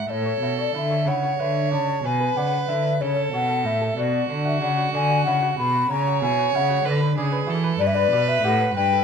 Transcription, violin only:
0.10 A4
1.07 C#5
2.06 B4
3.02 A4
3.98 F#4
5.90 C#5
6.85 B4
7.18 G#4
7.50 A4
7.81 B4
8.76 B4

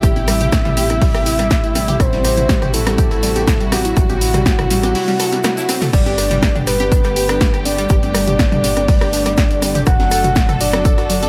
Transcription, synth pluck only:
0.03 G4
0.16 E4
0.28 G3
0.41 G4
0.52 E4
0.65 G3
0.77 G4
0.90 E4
1.02 G3
1.15 G4
1.26 E4
1.39 G3
1.51 G4
1.64 E4
1.75 G3
1.88 G4
2.00 E4
2.13 G3
2.25 G4
2.38 E4
2.49 G3
2.62 G4
2.74 E4
2.87 G3
2.98 G4
3.11 E4
3.23 G3
3.36 G4
3.48 E4
3.60 G3
3.72 G4
3.85 E4
3.97 G3
4.10 G4
4.21 E4
4.34 G3
4.46 G4
4.59 E4
4.71 G3
4.83 G4
4.95 E4
5.08 G3
5.20 A4
5.33 G3
5.44 G3
5.57 E4
5.69 C4
5.82 A3
5.93 G3
6.06 G4
6.18 D4
6.31 G3
6.43 G4
6.56 D4
6.67 G3
6.80 G4
6.92 D4
7.05 G3
7.16 G4
7.29 D4
7.41 G3
7.54 G4
7.65 D4
7.78 G3
7.90 G4
8.03 D4
8.15 G3
8.28 G4
8.39 D4
8.52 G3
8.64 G4
8.77 D4
8.88 G3
9.01 G4
9.13 D4
9.26 G3
9.38 G4
9.51 D4
9.62 G3
9.75 G4
9.87 F#4
10.00 F#3
10.11 A4
10.24 F#4
10.36 F#3
10.49 A4
10.61 F#4
10.73 F#3
10.85 A4
10.98 F#4
11.10 F#3
11.23 A4

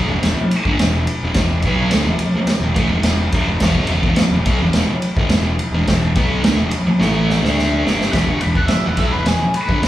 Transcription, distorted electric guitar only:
0.08 E2 B2
0.22 E2 B2
0.37 muted distorted electric guitar stroke
0.67 G2 D3
0.81 E2 B2
1.24 E2 B2
1.37 E2 B2
1.65 B2 F#3 B3
1.91 D3 A3
2.05 E2 B2
2.20 muted distorted electric guitar stroke
2.36 muted distorted electric guitar stroke
2.48 muted distorted electric guitar stroke
2.63 E2 B2
2.74 A2 E3
2.89 E2 B2
3.05 E2 B2
3.34 E2 B2
3.49 E2 B2
3.62 E2 B2
3.77 G2 D3
3.91 E2 B2
4.05 E2 B2
4.21 muted distorted electric guitar stroke
4.34 E2 B2
4.47 B2 F#3
4.62 E2 B2
4.78 E2 B2
4.92 muted distorted electric guitar stroke
5.18 G2 D3
5.31 E2 B2
5.74 E2 B2
5.89 E2 B2
6.16 B2 F#3 B3
6.44 D3 A3
6.57 E2 B2
6.71 muted distorted electric guitar stroke
6.85 muted distorted electric guitar stroke
6.99 A2 E3 A3
7.42 D3 A3 D4
7.84 G2 D3 G3
8.11 E2 B2
8.26 G2 D3
8.42 E2 B2
8.56 E2 B2
8.70 muted distorted electric guitar stroke
8.85 E2 B2
8.98 B2 F#3
9.14 E2 B2
9.27 E2 B2
9.42 muted distorted electric guitar stroke
9.70 G2 D3
9.83 E2 B2

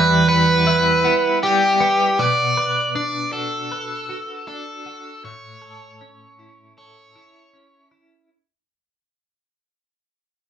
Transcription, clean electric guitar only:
Already playing: E2 G3 E4
0.29 B3
0.67 E4
1.04 B3
1.43 G3
1.81 B3
2.19 B2
2.57 B4
2.95 D4
3.33 F#4
3.72 B4
4.09 F#4
4.47 D4
4.86 F#4
5.24 A2
5.62 A4
6.01 C#4
6.39 E4
6.78 A4
7.16 E4
7.54 C#4
7.91 E4

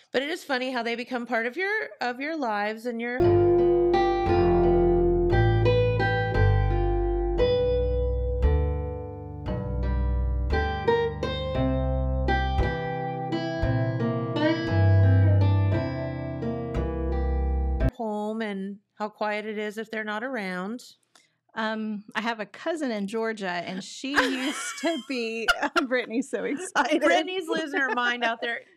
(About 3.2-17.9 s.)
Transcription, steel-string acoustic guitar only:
Already playing: F4
3.24 G2 D3 B3
3.58 B3
3.93 G4
4.26 D3 F4
4.63 B3
5.31 G2 G4
5.65 B4
5.99 G4
6.34 D3 G4
6.70 F4
7.38 G2 B4
8.43 D3
9.48 G2
9.83 G3
10.52 D3 G4
10.88 A#4
11.23 C5
11.55 C3
12.28 G4
12.59 E3 G4
13.32 E4
13.63 C3
14.00 A#3
14.36 E4
14.67 E3
15.03 C4
15.32 D4
15.41 D4
15.72 C3 E4
16.42 A#3
16.76 E3
17.12 G4
17.80 C3

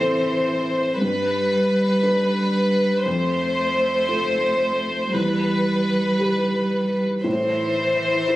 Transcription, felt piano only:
Already playing: A2 C4
0.00 A4
1.02 G2
2.03 D4 B4
3.05 F2
4.08 F4 A4
5.13 E2
6.19 G4 B4
7.24 A2
8.28 E4 C5

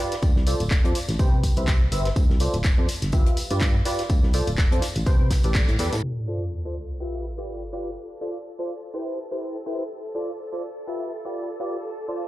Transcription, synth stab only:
0.00 F4 G4 B4 D5
0.47 F4 A4 C5 D5
0.84 F4 A4 C5 D5
1.19 G4 B4 C5 G5
1.57 G4 B4 C5 E5
1.92 G4 B4 C5 E5
2.40 F4 A4 C5 D5
2.78 F4 A4 C5 D5
3.13 F4 G4 B4 E5
3.51 F4 G4 B4 D5
3.85 F4 G4 B4 D5
4.34 F4 A4 C5 D5
4.72 F4 A4 C5 D5
5.06 G4 B4 C5 G5
5.44 G4 A4 B4 D5
5.79 G4 A4 B4 D5
6.27 F4 A4 C5 D5
6.65 F4 A4 C5 D5
7.00 F4 G4 B4 E5
7.38 F4 G4 B4 D5
7.73 F4 G4 B4 D5
8.21 F4 A4 C5 D5
8.59 F4 A4 C5 D5
8.94 E4 G4 B4 C5
9.31 E4 G4 B4 C5
9.66 E4 G4 B4 C5
10.15 F4 A4 C5 D5
10.52 F4 A4 C5 D5
10.87 F4 G4 B4 E5
11.25 F4 G4 B4 D5
11.60 F4 G4 B4 D5
12.08 F4 A4 C5 D5

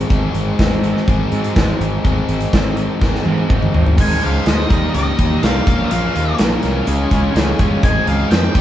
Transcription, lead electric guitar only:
4.01 G#5
4.24 F5
4.48 D#5
4.94 D#5
5.42 F5
5.84 D#5
5.90 F5
7.84 G#5
8.07 F5
8.31 G5

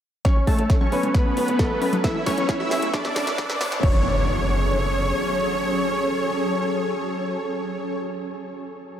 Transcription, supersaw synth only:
0.25 C#4 C#5
0.47 A3 A4
0.81 C#4 C#5
1.15 B3 B4
2.04 E4 E5
2.27 C#4 C#5
2.60 E4 E5
2.94 D4 D5
3.83 C#5

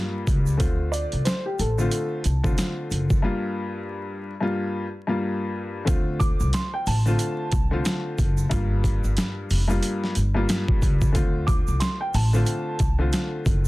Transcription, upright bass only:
0.27 C#2
0.60 D2
1.13 C2
1.59 A1
2.25 C2
2.91 F#1
5.88 D2
6.40 C2
6.87 A1
7.53 C2
8.19 F#1
8.51 G1
9.04 G1
9.51 F1
10.17 G1
10.82 C#2
11.15 D2
11.68 C2
12.14 A1
12.80 C2
13.46 F#1

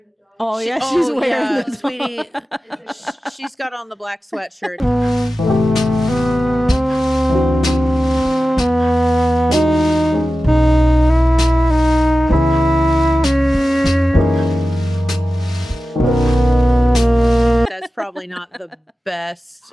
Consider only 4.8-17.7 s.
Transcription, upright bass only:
4.82 A1
6.68 D2
8.25 muted upright bass stroke
8.57 E2
10.44 B1
12.30 C#2
13.54 E2
13.84 F2
14.15 F#2
15.69 muted upright bass stroke
16.00 B1

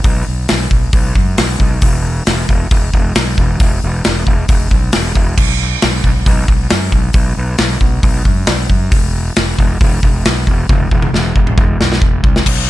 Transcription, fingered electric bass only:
0.04 B1
0.28 B1
0.51 B1
0.71 B1
0.93 B1
1.16 F#2
1.38 B1
1.60 B1
1.82 E1
2.27 E1
2.49 E1
2.71 E1
2.94 E1
3.16 B1
3.38 E1
3.60 E1
3.84 E1
4.06 E1
4.27 E1
4.49 E1
4.71 B1
4.96 E1
5.16 E1
5.38 B1
5.84 B1
6.05 B1
6.27 B1
6.48 B1
6.71 F#2
6.93 B1
7.14 B1
7.37 B1
7.59 B1
7.81 B1
8.03 B1
8.26 F#2
8.48 B1
8.70 F#2
8.92 E1
9.37 E1
9.59 E1
9.81 E1
10.03 E1
10.26 B1
10.47 E1
10.69 E1
10.91 E1
11.13 E1
11.36 E1
11.58 E1
11.80 B1
12.01 E1
12.24 C2
12.47 B1

